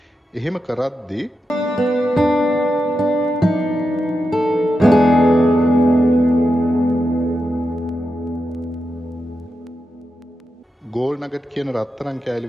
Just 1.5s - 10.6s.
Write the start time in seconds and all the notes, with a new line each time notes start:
Already playing: G#3 D4
1.78 B3
2.16 E2 D4
2.99 D4
3.42 F3 D#4
4.32 A4
4.80 E2 G#3 B3
4.85 D4
4.92 G#4